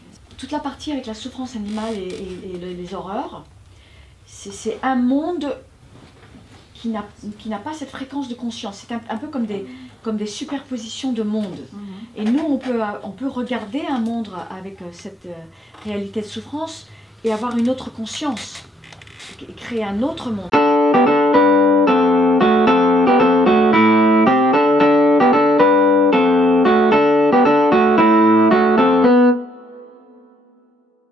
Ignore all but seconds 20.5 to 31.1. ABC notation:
X:1
M:4/4
L:1/16
Q:1/4=113
K:Dmix
V:1 name="Clean electric guitar"
[DA]3 [B,G] [DA]2 [DB]4 [CA]4 [A,F]2 | [CA]3 [B,G] [CA]2 [A,F]2 [A,E]4 [CG]2 [DA]2 | [DA]3 [B,G] [DA]2 [DB]4 [CA]4 [A,F]2 | [DA]3 [B,G] [DA]2 [A,F]2 [A,E]4 [A,F]2 [CA]2 |
B,2 z12 z2 |]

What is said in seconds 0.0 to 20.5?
Toute la partie avec la souffrance animale et, et- et le- les horreurs, c'est, un monde qui n'a, pas cette fréquence de conscience. C'est un, un peu comme des, comme des superpositions de mondes. Et nous, on peut, on peut regarder un monde avec euh, cette euh, réalité de souffrance et avoir une autre conscience et créer un autre monde.